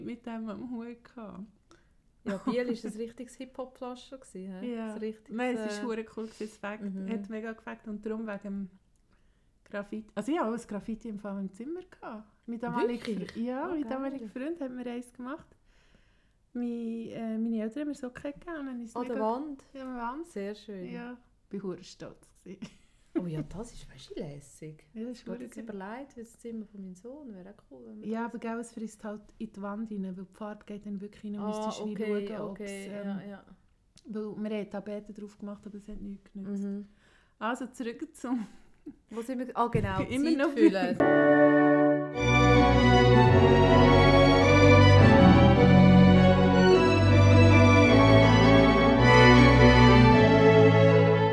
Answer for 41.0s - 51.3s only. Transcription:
41.00 41.98 D3 soft
41.00 41.98 D4 soft
41.00 41.98 F#4 soft
41.00 41.97 D5 soft
42.17 43.28 B1 soft
42.17 43.29 B3 soft
42.17 42.54 D4 soft
42.17 44.41 F#4 soft
42.17 43.29 B4 soft
42.17 43.29 F#5 soft
42.17 42.54 D6 medium
42.56 42.76 C#4 soft
42.56 42.76 C#6 medium
42.75 43.14 B3 soft
42.75 43.13 B5 medium
43.13 43.32 A3 soft
43.13 43.32 A5 medium
43.32 44.44 F#1 soft
43.32 43.69 A#3 soft
43.32 44.41 C#4 soft
43.32 44.41 A#4 soft
43.32 44.40 E5 soft
43.32 43.69 A#5 medium
43.69 43.88 B3 medium
43.69 43.88 B5 medium
43.88 44.44 C#4 medium
43.88 44.43 C#6 medium
44.43 44.99 G1 medium
44.43 44.97 B3 medium
44.43 44.82 D4 medium
44.43 44.97 D4 medium
44.43 44.96 B4 medium
44.43 44.96 D5 medium
44.43 44.82 D6 medium
44.81 45.00 B3 medium
44.81 45.00 B5 medium
45.00 45.57 E1 medium
45.00 45.19 A3 medium
45.00 45.54 C#4 medium
45.00 45.54 E4 medium
45.00 45.54 G4 medium
45.00 45.54 C#5 medium
45.00 45.19 A5 medium
45.19 45.27 F#3 medium
45.19 45.38 F#5 medium
45.38 45.46 G3 soft
45.38 45.57 G5 medium
45.58 46.55 F#1 soft
45.58 46.53 F#3 soft
45.58 46.12 B3 soft
45.58 46.12 D4 soft
45.58 46.12 B4 soft
45.58 46.12 D5 soft
45.58 46.53 F#5 medium
46.15 46.52 C#4 soft
46.15 46.52 F#4 soft
46.15 46.34 C#5 medium
46.36 46.55 B4 soft
46.55 46.74 F#4 soft
46.55 46.75 A#4 soft
46.55 46.74 F#6 medium
46.74 47.85 G1 soft
46.74 48.96 B3 soft
46.74 47.85 D4 soft
46.74 47.13 E4 soft
46.74 47.85 B4 soft
46.74 48.97 E5 soft
46.74 47.13 E6 medium
47.13 47.32 D4 medium
47.13 47.32 D6 medium
47.32 47.51 E4 medium
47.32 47.51 E6 medium
47.51 47.89 D4 medium
47.51 47.89 D6 medium
47.88 48.98 A1 medium
47.88 48.26 C#4 medium
47.88 48.96 G4 soft
47.88 48.96 A4 soft
47.88 48.26 C#6 medium
48.25 48.44 B3 medium
48.25 48.45 B5 medium
48.44 48.81 C#4 medium
48.44 48.81 C#6 medium
48.99 50.11 B1 medium
48.99 49.35 B3 medium
48.99 49.53 B3 medium
48.99 49.53 F#4 medium
48.99 49.53 A4 medium
48.99 49.53 D5 medium
48.99 49.35 B5 medium
49.37 49.45 C#4 medium
49.37 49.56 C#6 medium
49.56 50.15 B3 medium
49.56 49.95 B3 medium
49.56 49.85 F#4 medium
49.56 50.14 A4 medium
49.56 50.15 D5 medium
49.56 49.95 B5 medium
49.86 50.16 G4 soft
49.95 50.15 A3 soft
49.95 50.15 A5 medium
50.15 51.16 A1 soft
50.15 51.16 E3 soft
50.15 51.14 C#4 soft
50.15 50.71 A4 soft
50.15 51.14 A4 soft
50.15 51.16 E5 medium
50.15 50.72 E5 soft
50.74 50.94 C#5 medium
50.95 51.16 B4 soft
51.15 51.32 A4 soft

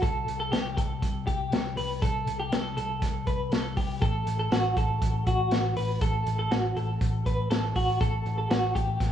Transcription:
0.02 0.23 C2 medium
0.02 0.38 A4 medium
0.02 kick loud
0.02 closed hi-hat medium
0.27 0.48 C2 medium
0.27 closed hi-hat medium
0.40 0.51 A4 medium
0.52 0.73 C2 medium
0.52 0.77 G4 medium
0.52 snare medium
0.52 closed hi-hat medium
0.77 0.98 C2 medium
0.77 1.24 A4 medium
0.77 kick medium
0.77 closed hi-hat medium
1.02 1.23 C2 medium
1.02 kick medium
1.02 closed hi-hat medium
1.27 1.48 C2 medium
1.27 1.74 G4 medium
1.27 kick medium
1.27 closed hi-hat medium
1.52 1.73 C2 medium
1.52 snare medium
1.52 closed hi-hat medium
1.77 1.98 C2 medium
1.77 2.02 B4 medium
1.77 open hi-hat medium
2.02 2.23 C2 medium
2.02 2.37 A4 medium
2.02 kick loud
2.02 closed hi-hat medium
2.27 2.48 C2 medium
2.27 closed hi-hat medium
2.39 2.52 G4 medium
2.52 2.73 C2 medium
2.52 2.76 A4 medium
2.52 snare loud
2.52 closed hi-hat medium
2.77 2.98 C2 medium
2.77 3.24 A4 medium
2.77 closed hi-hat medium
3.02 3.23 C2 medium
3.02 kick medium
3.02 snare soft
3.02 closed hi-hat medium
3.27 3.48 C2 medium
3.27 3.52 B4 medium
3.27 kick medium
3.27 closed hi-hat soft
3.52 3.73 C2 medium
3.52 3.76 A4 medium
3.52 snare medium
3.52 closed hi-hat medium
3.77 3.98 C2 medium
3.77 4.01 G4 medium
3.77 kick medium
3.77 open hi-hat medium
4.02 4.23 A1 medium
4.02 4.37 A4 medium
4.02 kick loud
4.02 closed hi-hat medium
4.27 4.47 A1 medium
4.27 closed hi-hat medium
4.40 4.52 A4 medium
4.52 4.72 A1 medium
4.52 4.77 F#4 medium
4.52 snare medium
4.52 closed hi-hat medium
4.77 4.97 A1 medium
4.77 5.24 A4 medium
4.77 kick medium
4.77 closed hi-hat medium
5.02 5.22 A1 medium
5.02 kick medium
5.02 closed hi-hat medium
5.27 5.47 A1 medium
5.27 5.74 F#4 medium
5.27 kick medium
5.27 closed hi-hat medium
5.51 5.72 A1 medium
5.51 snare medium
5.51 closed hi-hat medium
5.76 5.97 A1 medium
5.76 6.01 B4 medium
5.76 open hi-hat medium
6.01 6.22 A1 medium
6.01 6.37 A4 medium
6.01 kick loud
6.01 closed hi-hat medium
6.26 6.47 A1 medium
6.26 closed hi-hat medium
6.39 6.51 A4 medium
6.51 6.72 A1 loud
6.51 6.76 F#4 medium
6.51 snare loud
6.51 closed hi-hat medium
6.76 6.96 A1 medium
6.76 7.23 A4 medium
6.76 closed hi-hat medium
7.01 7.21 A1 loud
7.01 kick medium
7.01 closed hi-hat medium
7.26 7.47 A1 medium
7.26 7.50 B4 medium
7.26 kick medium
7.26 closed hi-hat medium
7.51 7.71 A1 medium
7.51 7.76 A4 medium
7.51 snare loud
7.51 closed hi-hat medium
7.76 7.96 A1 loud
7.76 8.00 F#4 medium
7.76 kick medium
7.76 open hi-hat medium
8.01 8.21 A1 medium
8.01 8.36 A4 loud
8.01 kick loud
8.01 closed hi-hat medium
8.25 8.46 A1 medium
8.25 closed hi-hat medium
8.38 8.50 A4 medium
8.50 8.71 A1 medium
8.50 8.75 F#4 medium
8.50 snare loud
8.50 closed hi-hat medium
8.75 8.96 A1 medium
8.75 9.12 G4 medium
8.75 kick medium
8.75 closed hi-hat medium
9.00 9.12 A1 medium
9.00 kick medium
9.00 snare soft
9.00 closed hi-hat medium

